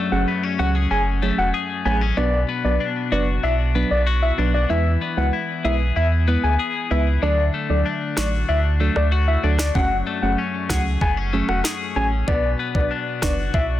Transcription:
Already playing: clean electric guitar F#2 A3 F#4
0.12 sub bass F#1, synth stab F#3 A3 C#4 G#4, soft synth lead F#5
0.28 clean electric guitar B3
0.43 clean electric guitar C#4
0.59 sub bass C#2, synth stab F#3 A3 C#4 G#4, clean electric guitar F#4, soft synth lead F#5
0.75 clean electric guitar G#4
0.91 sub bass F#1, clean electric guitar C#4, soft synth lead G#5
1.22 synth stab F#3 A3 C#4 G#4, clean electric guitar A3
1.38 sub bass E1, soft synth lead F#5
1.54 clean electric guitar G#4
1.85 sub bass A1, synth stab F#3 A3 C#4 G#4, clean electric guitar B3, soft synth lead G#5
2.01 clean electric guitar C#4
2.17 sub bass B1, clean electric guitar B2, synth stab F#3 B3 D4 B4, soft synth lead D5
2.49 clean electric guitar B3
2.64 sub bass B1, synth stab F#3 B3 D4 B4, soft synth lead D5
2.80 clean electric guitar D4
3.12 sub bass F#1, synth stab F#3 B3 D4 B4, clean electric guitar F#4, soft synth lead D5
3.43 sub bass B1, clean electric guitar D4, soft synth lead E5
3.75 synth stab F#3 B3 D4 B4, clean electric guitar B3
3.91 sub bass B1, soft synth lead D5
4.07 clean electric guitar F#4
4.22 soft synth lead E5
4.38 sub bass B1, synth stab F#3 B3 D4 B4, clean electric guitar D4
4.54 soft synth lead D5
4.69 sub bass E2, clean electric guitar E3, synth stab G#3 B3 E4 B4, soft synth lead E5
5.01 clean electric guitar B3
5.17 sub bass C#2, synth stab G#3 B3 E4 B4, soft synth lead F#5
5.33 clean electric guitar E4
5.64 sub bass B1, synth stab G#3 B3 E4 B4, clean electric guitar G#4, soft synth lead E5
5.96 sub bass E2, clean electric guitar E4, soft synth lead E5
6.27 synth stab G#3 B3 E4 B4, clean electric guitar B3
6.44 sub bass D2, soft synth lead G#5
6.59 clean electric guitar G#4
6.91 sub bass C#2, synth stab G#3 B3 E4 B4, clean electric guitar E4, soft synth lead E5
7.22 sub bass D2, clean electric guitar D3, synth stab F#3 A3 D4 A4, soft synth lead D5
7.54 clean electric guitar A3
7.70 sub bass D2, synth stab F#3 A3 D4 A4, soft synth lead D5
7.86 clean electric guitar D4
8.17 sub bass A1, synth stab F#3 A3 D4 A4, clean electric guitar F#4, soft synth lead D5, cross-stick, snare
8.49 sub bass D2, clean electric guitar D4, soft synth lead E5
8.80 synth stab F#3 A3 D4 A4, clean electric guitar A3
8.96 sub bass D2, soft synth lead D5, cross-stick
9.12 clean electric guitar F#4
9.28 soft synth lead E5
9.43 sub bass D2, synth stab F#3 A3 D4 A4, clean electric guitar D4
9.59 soft synth lead D5, cross-stick, snare
9.75 sub bass F#1, clean electric guitar F#2, synth stab F#3 A3 C#4 G#4, soft synth lead F#5, kick
10.07 clean electric guitar A3
10.22 sub bass F#1, synth stab F#3 A3 C#4 G#4, soft synth lead F#5
10.38 clean electric guitar C#4
10.70 sub bass C#2, synth stab F#3 A3 C#4 G#4, clean electric guitar G#4, soft synth lead F#5, kick, cross-stick, snare
11.01 sub bass F#1, clean electric guitar B3, soft synth lead G#5, kick
11.17 clean electric guitar C#4
11.33 synth stab F#3 A3 C#4 G#4, clean electric guitar A3
11.49 sub bass E1, soft synth lead F#5, cross-stick
11.64 clean electric guitar G#4, cross-stick, snare
11.96 sub bass A1, synth stab F#3 A3 C#4 G#4, clean electric guitar C#4, soft synth lead G#5
12.27 sub bass B1, clean electric guitar B2, synth stab F#3 B3 D4 B4, soft synth lead D5, kick
12.59 clean electric guitar B3
12.75 sub bass B1, synth stab F#3 B3 D4 B4, soft synth lead D5, kick
12.91 clean electric guitar D4
13.22 sub bass F#1, synth stab F#3 B3 D4 B4, clean electric guitar F#4, soft synth lead D5, kick, cross-stick, snare
13.54 sub bass B1, clean electric guitar D4, soft synth lead E5, kick

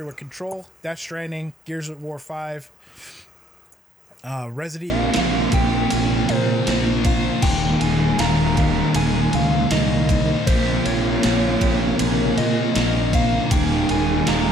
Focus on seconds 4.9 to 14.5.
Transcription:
Already playing: fingered electric bass A#1, distorted electric guitar A#2 F3 A#3, analog synth pad C3 C#3 A#3, overdriven electric guitar C4 F4, twelve-string acoustic guitar G4, soft synth lead F5
5.14 fingered electric bass A#1, distorted electric guitar A#2 F3 A#3, twelve-string acoustic guitar F4, snare, ride
5.52 fingered electric bass A#1, twelve-string acoustic guitar G4, soft synth lead G5, kick, ride
5.90 fingered electric bass A#1, distorted electric guitar A#2 F3 A#3, twelve-string acoustic guitar G#4, ride
6.28 fingered electric bass A#2, distorted electric guitar F3 A#3, soft synth lead C5, ride
6.66 fingered electric bass A#1, distorted electric guitar A#2 F3 A#3, twelve-string acoustic guitar A#4, snare, ride
6.87 snare
7.05 twelve-string acoustic guitar C5, soft synth lead F5, kick, ride
7.41 fingered electric bass D#1, distorted electric guitar D#2 A#2 D#3, analog synth pad D#3 G#3, overdriven electric guitar G#3, twelve-string acoustic guitar G#4, soft synth lead G5, kick, crash
7.45 overdriven electric guitar A#3 D#4
7.81 fingered electric bass D#1, soft synth lead G#5, ride
8.18 fingered electric bass D#1, distorted electric guitar D#2 A#2 D#3, twelve-string acoustic guitar F4, soft synth lead A#5, snare, ride
8.57 twelve-string acoustic guitar G4, kick, ride
8.94 fingered electric bass D#1, distorted electric guitar D#2 A#2 D#3, twelve-string acoustic guitar G#4, soft synth lead G#5, ride
9.33 fingered electric bass C#2, distorted electric guitar A#2 D#3, soft synth lead F5, ride
9.71 fingered electric bass C2, distorted electric guitar D#2 A#2 D#3, twelve-string acoustic guitar A#4, soft synth lead D#5, snare, ride
10.09 twelve-string acoustic guitar C5, kick, ride
10.47 fingered electric bass A#1, distorted electric guitar A#2 F3 A#3, analog synth pad C3 C#3, overdriven electric guitar C4 F4, twelve-string acoustic guitar G4, soft synth lead C5, kick, ride
10.86 fingered electric bass A#1, soft synth lead C#5, ride
11.23 fingered electric bass A#1, distorted electric guitar A#2 F3 A#3, twelve-string acoustic guitar F4, snare, ride
11.61 fingered electric bass A#1, twelve-string acoustic guitar G4, kick, ride
11.99 fingered electric bass A#1, distorted electric guitar A#2 F3 A#3, twelve-string acoustic guitar G#4, ride
12.38 fingered electric bass A#2, distorted electric guitar F3 A#3, soft synth lead D#5, ride
12.75 fingered electric bass A#1, distorted electric guitar A#2 F3 A#3, twelve-string acoustic guitar A#4, snare, ride
12.95 snare
13.13 twelve-string acoustic guitar C5, soft synth lead F5, kick, ride
13.51 fingered electric bass D#1, distorted electric guitar D#2 A#2 D#3, analog synth pad D#3 G#3, overdriven electric guitar G#3 A#3 D#4, twelve-string acoustic guitar G#4, soft synth lead G5, kick, ride
13.89 fingered electric bass D#1, soft synth lead G#5, ride
14.27 fingered electric bass D#1, distorted electric guitar D#2 A#2 D#3, twelve-string acoustic guitar F4, soft synth lead A#5, snare, ride

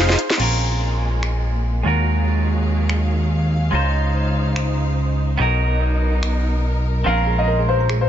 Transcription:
Already playing: analog synth bass F1, supersaw synth D#4 F4 G#4 C5 F5, grand piano C5
0.09 snare
0.19 closed hi-hat
0.30 snare
0.38 analog synth bass A#1, string section G#3 A#3, clean electric guitar C4 C#4 F4 G#4 A#4, crash
1.23 finger snap
1.83 analog synth bass D#2, string section D#3 F#3 G#4 F5, clean electric guitar G#3 C#4 F4 F#4
1.87 clean electric guitar A#4
2.90 finger snap
3.71 analog synth bass C#2, string section C#3 D#4 C5, clean electric guitar G#3 C#4 D#4 F4
3.75 clean electric guitar C5
4.56 finger snap
5.38 analog synth bass B1, clean electric guitar B3 C#4 D#4 F#4, string section B3 D#4 A#4
5.42 clean electric guitar A#4
6.23 finger snap
7.04 analog synth bass A#1, string section G#3, clean electric guitar C4 C#4 F4 G#4 A#4, grand piano F5, synth arpeggio sound F5
7.18 synth arpeggio sound A#5
7.27 synth arpeggio sound G#4
7.39 grand piano D#5, synth arpeggio sound F5
7.48 synth arpeggio sound A#4
7.59 synth arpeggio sound G#4
7.69 grand piano C5, synth arpeggio sound F5
7.80 synth arpeggio sound A#5
7.89 synth arpeggio sound G#4, finger snap
8.01 grand piano C5, synth arpeggio sound F5

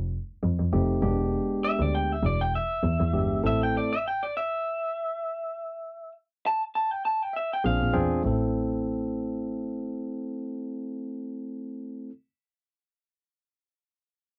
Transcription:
0.43 double bass F2
0.59 double bass F2
0.72 double bass F1, tine electric piano A3 C4 D#4 G4
1.02 double bass E1, tine electric piano G#3 B3 D4 G4
1.65 clean electric guitar E5
1.79 double bass D2, clean electric guitar D5
1.95 clean electric guitar G5
2.12 clean electric guitar E5
2.23 double bass E1, clean electric guitar D5
2.41 clean electric guitar G5
2.55 clean electric guitar E5
2.83 double bass E2
3.00 double bass E2
3.13 double bass G1, tine electric piano G#3 B3 D4 G4
3.43 double bass A1, tine electric piano A3 C4 E4 A4, clean electric guitar E5
3.63 clean electric guitar G5
3.77 clean electric guitar D5
3.93 clean electric guitar E5
4.08 clean electric guitar G5
4.23 clean electric guitar D5
4.37 clean electric guitar E5
6.46 clean electric guitar A5
6.75 clean electric guitar A5
6.91 clean electric guitar G5
7.05 clean electric guitar A5
7.23 clean electric guitar G5
7.33 tine electric piano E5, clean electric guitar E5
7.53 clean electric guitar G5
7.64 double bass A#1, tine electric piano C4 D4 F4 G#4 F5, clean electric guitar F5
7.81 double bass A#2
7.93 double bass E2, tine electric piano C4 D4 F4 G#4 G5
8.23 double bass A1, tine electric piano A3 C4 E4
8.27 tine electric piano A4

